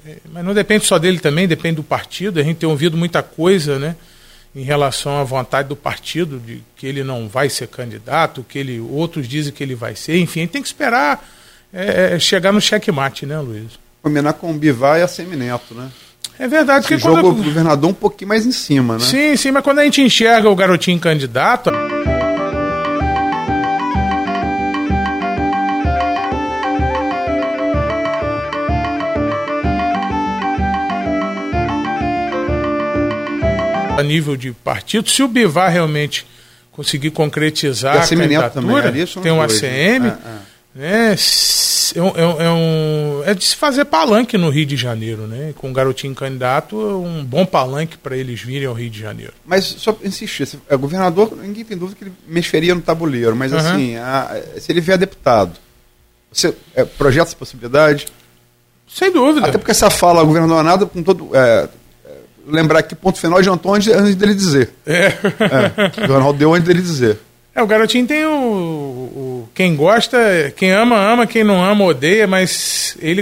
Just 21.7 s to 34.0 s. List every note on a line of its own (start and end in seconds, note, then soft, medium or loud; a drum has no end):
21.70 21.90 D3 soft
21.70 22.02 D4 medium
21.70 21.88 D5 medium
21.74 21.90 A3 medium
21.74 21.89 D4 medium
21.74 21.88 F4 medium
21.74 bodhran soft
21.89 22.06 D3 soft
21.89 22.06 A3 soft
21.89 22.06 D4 soft
21.89 22.05 F4 soft
21.89 22.05 D5 medium
21.89 bodhran soft
22.02 22.21 E2 medium
22.02 22.22 B2 medium
22.02 22.46 E4 medium
22.02 22.06 G4 medium
22.02 22.35 E5 loud
22.02 bodhran medium
22.06 22.21 E3 medium
22.06 22.21 B3 medium
22.06 22.20 D4 medium
22.06 22.19 G4 medium
22.21 22.35 E3 soft
22.21 22.36 B3 soft
22.21 22.37 D4 soft
22.21 bodhran medium
22.36 22.52 E3 medium
22.36 22.52 B3 medium
22.36 22.51 D4 medium
22.36 22.51 G4 medium
22.36 22.52 D5 medium
22.36 bodhran medium
22.46 22.52 C4 medium
22.52 22.69 E2 soft
22.52 22.69 B2 soft
22.52 22.67 E3 soft
22.52 22.68 B3 medium
22.52 22.96 D4 medium
22.52 22.69 D4 soft
22.52 22.68 G4 medium
22.52 23.02 D5 medium
22.52 bodhran medium
22.68 22.84 E3 medium
22.68 22.85 B3 medium
22.68 22.83 D4 medium
22.68 22.83 G4 medium
22.68 bodhran soft
22.84 22.99 E3 soft
22.84 23.00 B3 soft
22.84 23.00 D4 medium
22.84 23.00 G4 medium
22.84 bodhran medium
22.96 23.16 E2 medium
22.96 23.32 G4 medium
22.96 23.00 A4 medium
23.00 23.16 B2 medium
23.00 23.16 E3 medium
23.00 23.16 B3 medium
23.00 23.16 D4 medium
23.00 23.14 G4 medium
23.00 23.34 G5 loud
23.00 bodhran medium
23.16 23.30 E3 soft
23.16 23.31 B3 soft
23.16 23.32 D4 medium
23.16 23.32 G4 medium
23.16 bodhran medium
23.31 23.47 E3 medium
23.31 23.46 B3 medium
23.31 23.46 D4 medium
23.31 23.45 G4 medium
23.31 23.48 A4 medium
23.31 23.47 A5 medium
23.31 bodhran medium
23.47 23.64 E2 medium
23.47 23.64 B2 medium
23.47 23.61 E3 medium
23.47 23.62 B3 medium
23.47 23.63 D4 medium
23.47 23.63 G4 medium
23.47 23.79 G4 medium
23.47 23.77 G5 loud
23.47 bodhran medium
23.62 23.79 E3 medium
23.62 23.79 B3 medium
23.62 23.78 D4 medium
23.62 23.77 G4 medium
23.62 bodhran medium
23.79 23.93 E3 soft
23.79 23.93 B3 soft
23.79 23.93 D4 soft
23.79 23.91 B4 medium
23.79 23.96 B5 medium
23.79 bodhran medium
23.91 24.10 G3 medium
23.91 24.10 B3 medium
23.91 24.09 D4 medium
23.91 23.95 C#5 medium
23.91 24.26 G5 loud
23.91 bodhran medium
23.95 24.05 G4 medium
23.95 24.08 G4 medium
24.05 24.16 G4 medium
24.05 24.26 G4 medium
24.11 24.25 B3 soft
24.11 24.25 D4 soft
24.11 bodhran medium
24.16 24.26 G4 medium
24.25 24.42 G3 medium
24.25 24.41 B3 medium
24.25 24.40 D4 medium
24.25 24.42 F4 medium
24.25 24.40 G4 medium
24.25 24.44 F5 medium
24.25 bodhran medium
24.35 bodhran medium
24.41 24.56 G3 soft
24.41 24.56 B3 medium
24.41 24.57 D4 medium
24.41 24.57 G4 medium
24.41 24.86 G4 medium
24.41 24.69 G5 medium
24.41 bodhran medium
24.57 24.73 G3 soft
24.57 24.74 B3 medium
24.57 24.73 D4 medium
24.57 24.72 G4 medium
24.57 bodhran soft
24.73 24.89 B3 soft
24.73 24.89 D4 soft
24.73 24.89 G4 medium
24.73 bodhran medium
24.86 25.05 G3 medium
24.86 25.06 B3 medium
24.86 25.05 D4 medium
24.86 25.21 G4 medium
24.86 24.90 A4 medium
24.86 bodhran medium
24.91 25.03 G4 medium
24.91 25.20 G5 loud
25.04 25.20 B3 soft
25.04 25.21 D4 soft
25.04 25.21 G4 medium
25.04 bodhran medium
25.20 25.36 G3 medium
25.20 25.36 B3 medium
25.20 25.36 D4 medium
25.20 25.37 F4 medium
25.20 25.35 G4 medium
25.20 25.36 F5 medium
25.20 bodhran medium
25.36 25.51 G3 medium
25.36 25.52 B3 medium
25.36 25.53 D4 medium
25.36 25.52 G4 medium
25.36 25.81 G4 medium
25.36 25.82 G5 loud
25.36 bodhran medium
25.52 25.68 G3 medium
25.52 25.69 B3 medium
25.52 25.67 G4 medium
25.52 bodhran medium
25.68 25.84 B3 soft
25.68 25.84 D4 soft
25.68 25.84 G4 soft
25.68 bodhran medium
25.81 26.00 C4 medium
25.81 25.96 F4 medium
25.81 25.84 A4 medium
25.81 bodhran medium
25.85 26.00 D4 medium
25.85 26.00 G4 medium
25.85 25.98 C5 medium
25.85 26.19 F5 loud
25.96 26.25 F4 medium
25.96 26.00 G4 medium
25.96 26.16 C5 medium
26.01 26.15 D4 soft
26.01 bodhran medium
26.16 26.32 C4 medium
26.16 26.32 D4 medium
26.16 26.32 G4 medium
26.16 26.31 C5 medium
26.16 26.35 G5 medium
26.16 bodhran medium
26.24 26.31 B4 medium
26.24 bodhran medium
26.31 26.46 C4 medium
26.31 26.47 D4 medium
26.31 26.48 G4 medium
26.31 26.63 A4 medium
26.31 26.48 C5 medium
26.31 26.66 A5 medium
26.31 bodhran medium
26.48 26.63 C4 soft
26.48 26.64 D4 medium
26.48 26.63 G4 medium
26.48 26.62 C5 medium
26.48 bodhran soft
26.63 26.79 D4 soft
26.63 26.75 G4 medium
26.63 26.79 G4 soft
26.63 26.79 C5 medium
26.63 26.80 G5 medium
26.63 bodhran medium
26.75 26.95 C4 medium
26.75 26.79 A4 medium
26.75 bodhran medium
26.79 26.95 D4 medium
26.79 26.97 G4 medium
26.79 26.96 G4 medium
26.79 26.94 C5 medium
26.79 26.92 G5 medium
26.90 27.03 A5 medium
26.95 27.11 D4 soft
26.95 27.11 G4 soft
26.95 27.00 A4 medium
26.95 27.11 C5 soft
26.95 bodhran medium
27.00 27.11 G4 medium
27.00 27.13 G5 medium
27.11 27.27 C4 medium
27.11 27.27 D4 medium
27.11 27.28 F4 medium
27.11 27.26 G4 medium
27.11 27.26 C5 medium
27.11 27.29 F5 medium
27.11 bodhran medium
27.27 27.41 C4 medium
27.27 27.42 D4 medium
27.27 27.39 E4 medium
27.27 27.43 G4 medium
27.27 27.42 C5 medium
27.27 27.58 E5 medium
27.27 bodhran medium
27.39 27.58 C4 soft
27.39 27.54 E4 medium
27.39 27.42 F4 soft
27.39 bodhran medium
27.43 27.58 D4 medium
27.43 27.58 G4 soft
27.43 27.57 C5 medium
27.54 27.60 D4 medium
27.54 27.74 C5 soft
27.54 bodhran soft
27.59 27.74 D4 soft
27.59 27.74 E4 medium
27.59 27.74 G4 soft
27.59 27.75 E5 medium
27.73 27.90 D2 medium
27.73 27.90 A2 medium
27.73 27.90 D3 medium
27.73 27.89 D4 medium
27.73 27.90 D4 medium
27.73 27.89 E4 medium
27.73 27.88 A4 medium
27.73 27.92 D5 loud
27.73 bodhran medium
27.89 28.03 D3 soft
27.89 28.04 D4 soft
27.89 28.17 E4 medium
27.89 28.05 E4 soft
27.89 28.05 A4 medium
27.89 28.24 E5 medium
27.89 bodhran medium
28.05 28.21 D3 medium
28.05 28.20 D4 medium
28.05 28.20 E4 medium
28.05 28.19 A4 medium
28.05 bodhran medium
28.14 28.21 G4 medium
28.14 bodhran medium
28.21 28.37 D2 medium
28.21 28.37 A2 soft
28.21 28.36 D3 medium
28.21 28.45 D4 medium
28.21 28.37 D4 medium
28.21 28.37 E4 medium
28.21 28.37 A4 soft
28.21 28.53 D5 medium
28.21 bodhran medium
28.37 28.53 D3 medium
28.37 28.53 D4 medium
28.37 28.52 E4 medium
28.37 28.51 A4 medium
28.37 bodhran soft
28.45 28.49 G4 medium
28.49 28.69 D4 medium
28.49 28.53 E4 medium
28.49 28.68 A4 medium
28.49 bodhran medium
28.53 28.68 D3 soft
28.53 28.68 D4 soft
28.53 28.68 E4 soft
28.53 28.70 D5 medium
28.68 28.84 D2 medium
28.68 28.84 A2 medium
28.68 28.85 D3 medium
28.68 28.84 D4 medium
28.68 28.83 E4 medium
28.68 28.97 F4 medium
28.68 28.82 A4 medium
28.68 29.00 F5 medium
28.68 bodhran medium
28.83 28.98 D3 soft
28.83 28.99 D4 medium
28.83 29.00 E4 soft
28.83 29.00 A4 medium
28.83 bodhran medium
28.97 29.15 D3 medium
28.97 29.14 D4 medium
28.97 29.16 E4 medium
28.97 29.00 G4 medium
28.97 29.18 E5 medium
28.97 bodhran medium
29.01 29.14 E4 medium
29.01 29.14 A4 medium
29.15 29.32 D2 soft
29.15 29.32 A2 medium
29.15 29.29 D3 medium
29.15 29.30 D4 medium
29.15 29.28 D4 medium
29.15 29.31 E4 medium
29.15 29.31 A4 medium
29.15 29.47 D5 medium
29.15 bodhran medium
29.28 29.47 D3 soft
29.28 29.47 D4 medium
29.28 29.49 E4 medium
29.28 29.32 G4 medium
29.28 bodhran medium
29.33 29.46 E4 medium
29.33 29.45 A4 medium
29.46 29.62 D3 soft
29.46 29.63 D4 soft
29.46 29.64 D4 medium
29.46 29.63 E4 soft
29.46 29.63 A4 soft
29.46 29.62 D5 medium
29.46 bodhran medium
29.63 29.79 G3 medium
29.63 29.79 B3 medium
29.63 29.78 D4 medium
29.63 29.91 F4 medium
29.63 29.76 G4 medium
29.63 29.97 F5 loud
29.63 bodhran medium
29.78 29.93 B3 soft
29.78 29.94 D4 medium
29.78 29.94 G4 medium
29.78 bodhran medium
29.91 30.10 G3 medium
29.91 30.09 B3 medium
29.91 30.09 D4 medium
29.91 30.11 G4 medium
29.91 29.95 A4 medium
29.91 bodhran medium
29.96 30.08 G4 medium
29.96 30.11 G5 medium
30.03 bodhran medium
30.09 30.24 G3 soft
30.09 30.25 B3 medium
30.09 30.26 D4 soft
30.09 30.26 G4 medium
30.09 30.39 A4 medium
30.09 30.40 A5 medium
30.09 bodhran medium
30.25 30.42 G3 soft
30.25 30.42 B3 medium
30.25 30.41 D4 medium
30.25 30.40 G4 medium
30.25 bodhran soft
30.39 30.57 D4 soft
30.39 30.57 G4 medium
30.39 30.54 G4 medium
30.39 30.43 B4 medium
30.39 30.57 G5 medium
30.39 bodhran medium
30.44 30.57 B3 medium
30.54 30.73 G3 medium
30.54 30.74 B3 medium
30.54 30.73 D4 medium
30.54 30.58 A4 medium
30.54 bodhran medium
30.58 30.90 G4 medium
30.58 30.71 G4 medium
30.58 30.92 G5 medium
30.73 30.88 B3 soft
30.73 30.89 D4 soft
30.73 30.89 G4 medium
30.73 bodhran medium
30.88 31.05 G3 medium
30.88 31.04 B3 medium
30.88 31.03 D4 medium
30.88 31.01 F4 medium
30.88 31.03 G4 medium
30.88 31.08 F5 medium
30.88 bodhran medium
31.01 31.19 B3 medium
31.01 31.21 D4 medium
31.01 31.05 G4 medium
31.01 31.20 G4 medium
31.05 31.19 G3 medium
31.05 31.52 E4 medium
31.05 31.32 E5 medium
31.05 bodhran medium
31.20 31.36 G3 medium
31.20 31.37 B3 medium
31.20 31.36 D4 medium
31.20 31.35 G4 medium
31.20 bodhran medium
31.36 31.52 B3 soft
31.36 31.52 D4 soft
31.36 31.52 G4 soft
31.36 bodhran soft
31.52 31.68 D2 medium
31.52 31.68 A2 medium
31.52 31.68 D3 medium
31.52 31.68 A3 medium
31.52 31.67 D4 medium
31.52 31.65 F4 medium
31.52 31.66 F4 medium
31.52 31.71 F5 medium
31.52 bodhran medium
31.65 31.84 D4 medium
31.65 31.84 F4 medium
31.65 31.85 A4 medium
31.65 31.69 B4 medium
31.65 bodhran medium
31.69 31.82 D3 soft
31.69 31.83 A3 soft
31.69 31.85 A5 medium
31.83 31.99 D3 medium
31.83 31.99 A3 medium
31.83 31.99 D4 medium
31.83 31.98 F4 medium
31.83 31.97 G4 medium
31.83 32.03 G5 medium
31.83 bodhran medium
31.97 32.13 D3 soft
31.97 32.14 A3 medium
31.97 32.15 D4 medium
31.97 32.16 F4 medium
31.97 32.01 A4 medium
31.97 bodhran medium
32.01 32.16 D2 medium
32.01 32.16 A2 soft
32.01 32.28 F4 medium
32.01 32.32 F5 medium
32.14 32.31 D3 soft
32.14 32.31 A3 medium
32.14 32.31 D4 medium
32.14 32.30 F4 medium
32.14 bodhran soft
32.28 32.43 C4 medium
32.28 32.47 F4 medium
32.28 32.32 G4 medium
32.32 32.46 D3 medium
32.32 32.47 A3 soft
32.32 32.47 D4 soft
32.32 32.50 C5 medium
32.32 bodhran medium
32.43 32.47 E4 medium
32.47 32.63 D2 medium
32.47 32.63 A2 medium
32.47 32.63 D3 medium
32.47 32.63 A3 medium
32.47 33.39 D4 medium
32.47 32.62 D4 medium
32.47 32.61 F4 medium
32.47 33.27 D5 medium
32.47 bodhran medium
32.62 32.76 D3 soft
32.62 32.77 A3 soft
32.62 32.78 D4 soft
32.62 32.79 F4 medium
32.62 bodhran medium
32.77 32.94 D3 medium
32.77 32.93 A3 medium
32.77 32.93 D4 medium
32.77 32.92 F4 medium
32.77 bodhran soft
32.94 33.11 D2 medium
32.94 33.11 A2 medium
32.94 33.08 D3 medium
32.94 33.09 A3 medium
32.94 33.10 D4 medium
32.94 33.10 F4 medium
32.94 bodhran medium
33.09 33.26 D3 soft
33.09 33.26 A3 medium
33.09 33.25 D4 medium
33.09 33.24 F4 medium
33.09 bodhran medium
33.25 33.41 D3 soft
33.25 33.41 A3 soft
33.25 33.42 D4 soft
33.25 33.42 F4 medium
33.25 bodhran soft
33.39 33.57 A2 medium
33.39 33.58 E3 medium
33.39 33.58 G3 medium
33.39 33.57 C4 medium
33.39 33.98 E4 medium
33.39 33.74 E4 medium
33.39 33.42 G4 medium
33.39 33.56 G4 medium
33.39 33.76 E5 loud
33.39 bodhran medium
33.57 33.73 G3 soft
33.57 33.73 C4 soft
33.57 33.73 G4 medium
33.57 bodhran medium
33.73 33.89 E3 medium
33.73 33.88 G3 medium
33.73 33.88 C4 medium
33.73 33.98 G4 medium
33.73 33.85 G4 medium
33.73 33.87 G4 medium
33.73 33.89 G5 medium
33.73 bodhran medium
33.85 33.98 G4 medium
33.85 33.89 B4 medium
33.89 33.98 A2 soft
33.89 33.98 E3 soft
33.89 33.98 G3 medium
33.89 33.98 C4 medium
33.89 33.98 A4 medium
33.89 33.98 A5 medium
33.89 bodhran medium